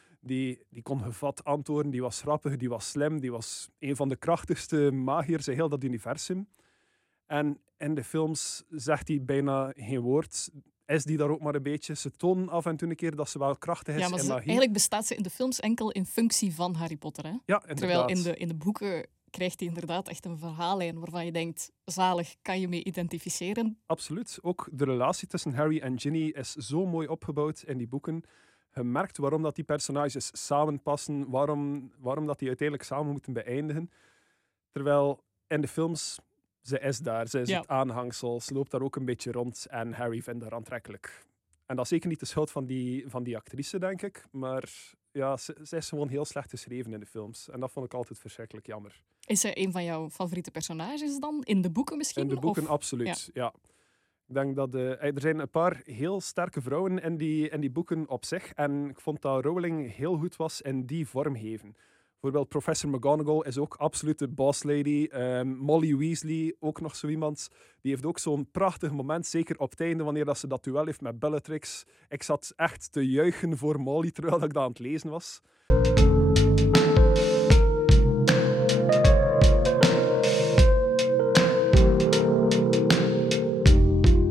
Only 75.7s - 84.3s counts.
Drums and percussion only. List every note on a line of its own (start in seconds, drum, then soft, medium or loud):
75.85 closed hi-hat soft
75.97 kick medium
75.97 closed hi-hat medium
76.36 closed hi-hat medium
76.58 closed hi-hat soft
76.75 finger snap medium
76.75 snare loud
76.75 closed hi-hat medium
76.97 kick medium
77.16 open hi-hat soft
77.50 kick loud
77.50 closed hi-hat medium
77.89 kick medium
77.89 closed hi-hat medium
78.28 finger snap medium
78.28 snare loud
78.28 closed hi-hat medium
78.69 closed hi-hat medium
78.92 closed hi-hat soft
79.05 kick medium
79.05 closed hi-hat medium
79.42 kick medium
79.42 closed hi-hat medium
79.65 closed hi-hat soft
79.83 finger snap medium
79.83 snare loud
79.83 closed hi-hat medium
80.24 open hi-hat soft
80.58 kick loud
80.58 closed hi-hat medium
80.99 closed hi-hat medium
81.35 finger snap medium
81.35 snare loud
81.35 closed hi-hat medium
81.73 kick medium
81.73 snare soft
81.73 closed hi-hat medium
82.00 closed hi-hat soft
82.13 closed hi-hat medium
82.51 closed hi-hat medium
82.73 closed hi-hat soft
82.90 finger snap medium
82.90 snare loud
82.90 closed hi-hat medium
83.31 closed hi-hat medium
83.66 kick loud
83.66 closed hi-hat medium
84.04 kick medium
84.04 closed hi-hat medium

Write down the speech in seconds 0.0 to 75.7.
Die, die kon gevat antwoorden, die was grappig, die was slim, die was een van de krachtigste magiërs in heel dat universum. En in de films zegt hij bijna geen woord. Is die daar ook maar een beetje? Ze tonen af en toe een keer dat ze wel krachtig is ja, maar. Eigenlijk bestaat ze in de films enkel in functie van Harry Potter. Hè? Ja, inderdaad. Terwijl in de, in de boeken krijgt hij inderdaad echt een verhaallijn waarvan je denkt, zalig, kan je mee identificeren? Absoluut. Ook de relatie tussen Harry en Ginny is zo mooi opgebouwd in die boeken. Je merkt waarom dat die personages samenpassen, waarom, waarom dat die uiteindelijk samen moeten beëindigen. Terwijl in de films ze is daar, ze is Ja. het aanhangsel, ze loopt daar ook een beetje rond en Harry vindt haar aantrekkelijk. En dat is zeker niet de schuld van die, van die actrice, denk ik, maar ja, ze, ze is gewoon heel slecht geschreven in de films. En dat vond ik altijd verschrikkelijk jammer. Is zij een van jouw favoriete personages dan? In de boeken misschien? In de boeken Of- absoluut, ja. Ik denk dat eh, er zijn een paar heel sterke vrouwen in die, in die boeken op zich. En ik vond dat Rowling heel goed was in die vormgeven. Bijvoorbeeld Professor McGonagall is ook absoluut de boss lady. Ehm, Molly Weasley, ook nog zo iemand. Die heeft ook zo'n prachtig moment, zeker op het einde, wanneer dat ze dat duel heeft met Bellatrix. Ik zat echt te juichen voor Molly, terwijl ik dat aan het lezen was.